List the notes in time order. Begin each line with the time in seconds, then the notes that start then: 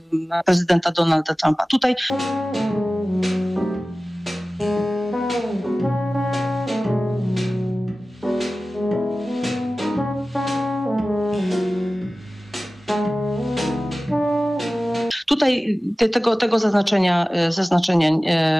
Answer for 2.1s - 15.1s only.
Already playing: G#2 C#4
2.19 snare, hi-hat pedal
2.54 C#3 A3, snare
2.70 F#2 G#3, brush sweep
3.06 F#3
3.23 snare, hi-hat pedal
3.56 E2 A3 C4 D#4 G4
3.74 F2, brush sweep
4.26 snare, hi-hat pedal
4.60 G#3, kick, ride
4.77 E2, brush sweep
5.13 B3
5.29 snare, hi-hat pedal
5.62 G#3 B3 C#4 F#4, muted upright bass stroke
5.80 B1 C#4, brush sweep
6.14 C#4
6.33 snare, hi-hat pedal
6.66 A3, muted upright bass stroke, snare
6.84 B1 G#3 A3 C#4 D4 F#4, brush sweep
7.21 F#3
7.36 snare, hi-hat pedal
7.88 E2, brush sweep
8.23 G#3 B3 D4 F#4
8.40 snare, hi-hat pedal
8.74 G#3
8.91 A1 G#3 B3 C#4 E4, brush sweep
9.26 B3
9.43 G#1, snare, hi-hat pedal
9.78 G#3 B3 C#4 D#4, snare
9.95 E1 C#4, brush sweep
10.35 C#4
10.47 snare, hi-hat pedal
10.87 A3
10.98 D#2, brush sweep
11.04 G#3
11.33 kick, ride
11.39 F#3
11.50 F#3 A#3 C#4 F4, hi-hat pedal
12.01 G#1, brush sweep
12.53 snare, hi-hat pedal
12.88 G#3, snare
13.05 C#2, brush sweep
13.40 B3
13.57 E3 G#3 B3 D#4, snare, hi-hat pedal
13.91 snare
14.08 A#1 D4, brush sweep
14.59 A#3, snare, hi-hat pedal
14.94 muted upright bass stroke, snare